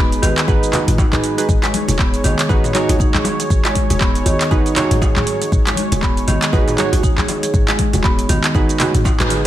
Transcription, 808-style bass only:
0.00 0.18 D#1 medium
0.23 0.33 G#1 medium
0.48 0.59 G#1 medium
0.88 1.05 G#1 medium
1.13 1.20 G#1 loud
1.49 1.59 G#1 loud
1.88 2.19 D#1 medium
2.24 2.35 G#1 medium
2.49 2.60 G#1 medium
2.89 3.06 G#1 loud
3.14 3.22 G#1 loud
3.50 3.61 G#1 loud
3.90 4.21 D#1 medium
4.26 4.36 G#1 medium
4.51 4.62 G#1 medium
4.91 5.08 G#1 loud
5.16 5.24 G#1 loud
5.52 5.63 G#1 loud
5.92 6.23 D#1 medium
6.28 6.38 G#1 medium
6.53 6.63 G#1 medium
6.93 7.10 G#1 medium
7.18 7.25 G#1 loud
7.54 7.64 G#1 loud
7.93 8.25 D#1 medium
8.29 8.40 G#1 medium
8.55 8.65 G#1 medium
8.94 9.11 G#1 medium
9.20 9.46 G#1 medium

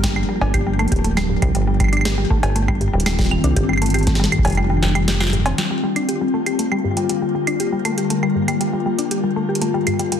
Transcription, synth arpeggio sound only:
0.03 0.10 G3 medium
0.16 0.20 G3 medium
0.29 0.39 G3 medium
0.41 0.48 D4 medium
0.54 0.61 G4 medium
0.67 0.73 G3 medium
0.79 0.86 A3 loud
0.92 1.02 G4 medium
1.04 1.15 A3 medium
1.17 1.21 G3 loud
1.30 1.34 G2 medium
1.42 1.49 G3 loud
1.55 1.62 G3 medium
1.67 1.72 G3 medium
1.80 1.90 G3 medium
1.93 1.99 D4 medium
2.05 2.12 G4 medium
2.18 2.25 G3 medium
2.30 2.37 A3 loud
2.43 2.53 G4 medium
2.56 2.66 A3 medium
2.68 2.72 G3 loud
2.81 2.85 G2 medium
2.93 3.00 G3 loud
3.06 3.13 G3 medium
3.19 3.23 G3 medium
3.31 3.42 G3 medium
3.44 3.51 D4 medium
3.56 3.63 G4 medium
3.69 3.76 G3 medium
3.82 3.89 A3 loud
3.94 4.05 G4 medium
4.07 4.17 A3 medium
4.20 4.24 G3 loud
4.32 4.36 G2 medium
4.45 4.52 G3 loud
4.57 4.64 G3 medium
4.70 4.74 G3 medium
4.82 4.93 G3 medium
4.95 5.02 G3 loud
5.08 5.12 G4 medium
5.20 5.27 G3 medium
5.33 5.43 G2 medium
5.46 5.56 C4 medium
5.58 5.65 G3 medium
5.71 5.75 G3 medium
5.83 5.94 G3 medium
5.96 6.03 D4 medium
6.09 6.15 G4 medium
6.21 6.28 G3 medium
6.34 6.41 A3 loud
6.46 6.57 G4 medium
6.59 6.69 A3 medium
6.72 6.76 G3 loud
6.84 6.88 G2 medium
6.97 7.04 G3 loud
7.09 7.16 G3 medium
7.22 7.26 G3 medium
7.35 7.45 G3 medium
7.47 7.54 D4 medium
7.60 7.67 G4 medium
7.72 7.79 G3 medium
7.85 7.92 A3 medium
7.98 8.08 G4 medium
8.10 8.21 A3 medium
8.23 8.27 G3 loud
8.35 8.40 G2 medium
8.48 8.55 G3 loud
8.61 8.68 G3 medium
8.73 8.77 G3 medium
8.86 8.96 G3 medium
8.98 9.05 D4 medium
9.11 9.18 G4 medium
9.24 9.31 G3 medium
9.36 9.43 A3 loud
9.49 9.59 G4 medium
9.61 9.72 A3 medium
9.74 9.78 G3 loud
9.87 9.91 G2 medium
9.99 10.06 G3 loud
10.12 10.19 G3 medium

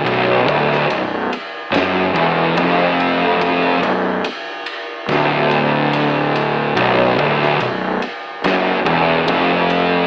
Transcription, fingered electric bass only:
0.06 0.45 B0 medium
0.48 0.87 D1 loud
0.89 1.28 B0 medium
1.72 2.12 F#1 loud
2.15 2.54 E1 loud
2.57 3.79 F1 medium
3.81 4.21 B0 medium
5.08 6.72 D1 medium
6.77 7.16 B0 medium
7.19 7.58 D1 medium
7.60 7.99 B0 medium
8.44 8.83 F#1 medium
8.86 9.25 E1 medium
9.29 10.06 F1 loud

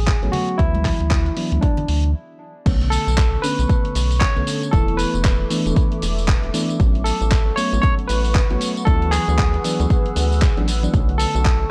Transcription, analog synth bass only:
0.00 0.14 A1 loud
0.23 0.29 A1 medium
0.59 0.91 D2 loud
1.00 1.30 D2 medium
1.52 1.59 D2 medium
1.88 2.14 D2 loud
2.66 2.98 B1 loud
3.07 3.37 B1 medium
3.59 3.66 B1 medium
3.95 4.27 B1 loud
4.37 4.43 B1 medium
4.73 5.05 E1 medium
5.14 5.44 E1 medium
5.66 5.72 E1 loud
6.02 6.34 E1 loud
6.43 6.50 E1 medium
6.80 7.12 A1 medium
7.21 7.51 A1 medium
7.73 7.79 A1 medium
8.09 8.41 A1 loud
8.50 8.57 A1 medium
8.87 9.19 D2 loud
9.28 9.58 D2 medium
9.80 9.86 D2 medium
10.16 10.48 D2 loud
10.57 10.87 A1 medium
10.94 11.26 B1 loud
11.35 11.65 B1 medium

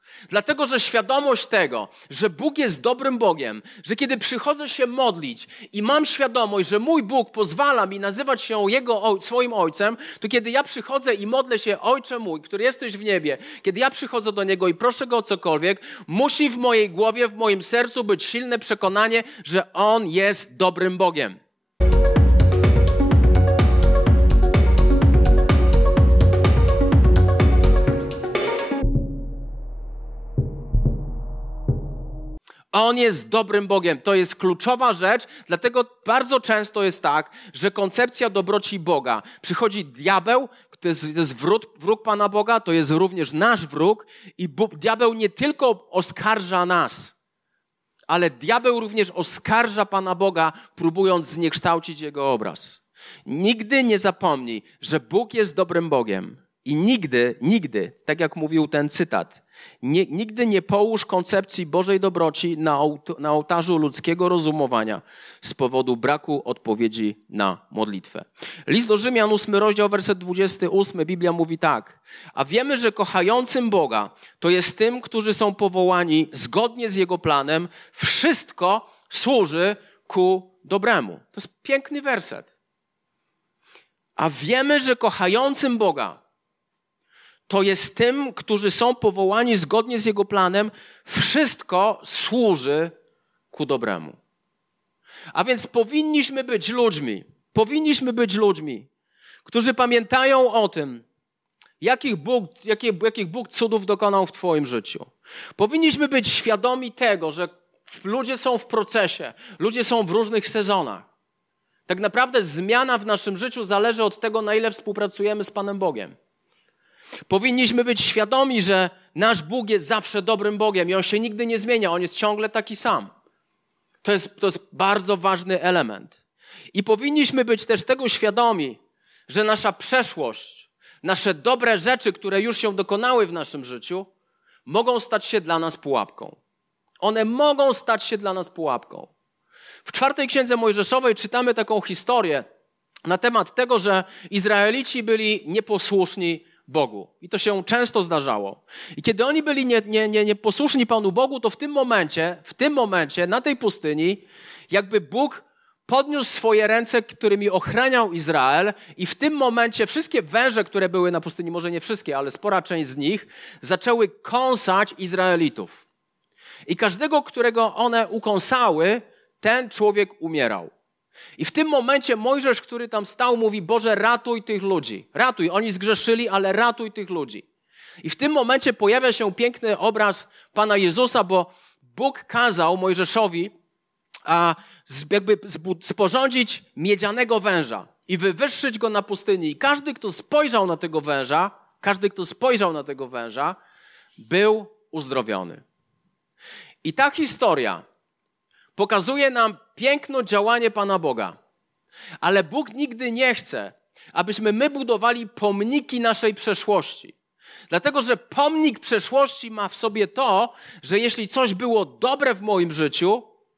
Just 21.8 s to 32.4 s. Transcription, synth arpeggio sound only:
21.81 21.92 F#4 medium
21.92 22.01 A#4 medium
22.04 22.09 C#5 medium
22.16 22.25 C#4 loud
22.52 22.60 F#4 medium
22.76 22.84 A#4 medium
22.87 22.96 C#5 medium
23.00 23.08 C#4 medium
23.11 23.17 C#4 medium
23.24 23.29 F#4 medium
23.35 23.47 F#5 medium
23.47 23.52 C#5 medium
23.59 23.68 C#4 medium
23.71 23.82 F#4 medium
23.83 23.92 A#4 medium
23.95 24.00 C#5 medium
24.07 24.15 C#4 medium
24.43 24.51 F#4 medium
24.66 24.75 A#4 medium
24.78 24.87 C#5 medium
24.90 24.98 C#4 loud
25.02 25.07 C#4 medium
25.14 25.19 F#4 medium
25.25 25.37 F#5 medium
25.38 25.43 C#5 medium
25.49 25.58 C#4 medium
25.62 25.73 F#4 medium
25.73 25.82 A#4 medium
25.85 25.90 C#5 medium
25.97 26.06 C#4 loud
26.33 26.41 F#4 medium
26.57 26.65 A#4 medium
26.68 26.77 C#5 medium
26.81 26.89 C#4 medium
26.92 26.97 C#4 medium
27.04 27.09 F#4 medium
27.16 27.28 F#5 medium
27.28 27.33 C#5 medium
27.40 27.49 C#4 medium
27.52 27.63 F#4 medium
27.64 27.72 A#4 medium
27.76 27.81 C#5 medium
27.87 27.96 C#4 loud
28.23 28.32 F#4 medium
28.47 28.56 A#4 medium
28.59 28.68 C#5 medium
28.71 28.79 C#4 loud

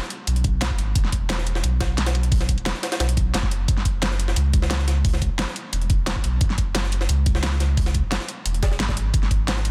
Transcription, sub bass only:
0.27 0.69 B1 loud
0.78 0.94 G#1 loud
0.95 1.62 E1 loud
1.64 2.56 B1 loud
2.58 2.73 E1 medium
3.00 3.34 B1 loud
3.34 3.67 F#1 medium
3.68 4.35 F#1 loud
4.37 5.29 C#2 loud
5.30 5.46 F#1 medium
5.73 6.14 E1 loud
6.24 6.40 B1 loud
6.41 7.08 F#1 loud
7.09 8.02 C#2 loud
8.03 8.19 F#1 medium
8.46 8.79 E1 loud
8.80 9.12 G#1 loud
9.14 9.70 G#1 loud

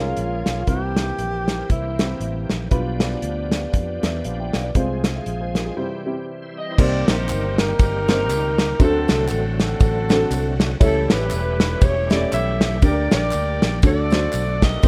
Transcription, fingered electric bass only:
0.00 0.14 C2 medium
0.17 0.42 A#1 medium
0.47 0.65 B1 medium
0.68 1.11 C2 medium
1.18 1.62 A#1 medium
1.70 2.13 C2 medium
2.20 2.45 A1 medium
2.51 2.68 A#1 medium
2.72 3.15 B1 medium
3.22 3.65 D2 medium
3.74 3.99 F2 medium
4.03 4.21 E2 medium
4.25 4.50 A#1 medium
4.55 4.72 B1 medium
4.75 5.18 C2 medium
5.26 5.69 A#1 medium
6.79 7.03 C2 loud
7.08 7.31 A#1 loud
7.29 7.72 G1 medium
7.80 8.30 G1 medium
8.30 8.72 C#2 loud
8.80 9.05 D2 loud
9.09 9.27 C2 loud
9.31 9.73 A1 medium
9.81 10.23 A1 loud
10.30 10.73 C2 loud
10.81 11.06 C#2 loud
11.12 11.29 A1 loud
11.32 11.74 E1 medium
11.82 12.25 E1 medium
12.33 12.82 B1 loud
12.82 13.07 D2 loud
13.13 13.30 A#1 loud
13.34 13.58 D2 loud
13.63 13.80 A#1 loud
13.84 14.26 D2 loud
14.34 14.76 B1 loud
14.84 14.88 C2 medium

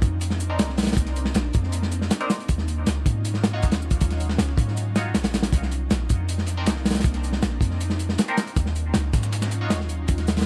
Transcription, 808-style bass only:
0.02 0.61 F2 medium
0.59 0.96 C2 loud
0.97 1.33 C2 loud
1.35 1.52 A#1 medium
1.55 2.10 F2 medium
2.49 2.86 D#2 loud
2.87 3.04 C#2 loud
3.06 3.65 G#2 medium
3.63 4.00 D#2 loud
4.01 4.38 D#2 loud
4.39 4.56 C#2 loud
4.57 5.16 G#2 medium
5.15 5.51 A#1 loud
5.53 5.89 C2 loud
5.91 6.08 A#1 loud
6.10 6.68 F2 medium
6.67 7.03 C2 loud
7.05 7.41 C2 loud
7.43 7.60 A#1 loud
7.61 8.17 F2 medium
8.56 8.93 D#2 loud
8.95 9.12 C#2 loud
9.13 9.72 G#2 medium
9.71 10.07 D#2 loud
10.09 10.45 D#2 loud

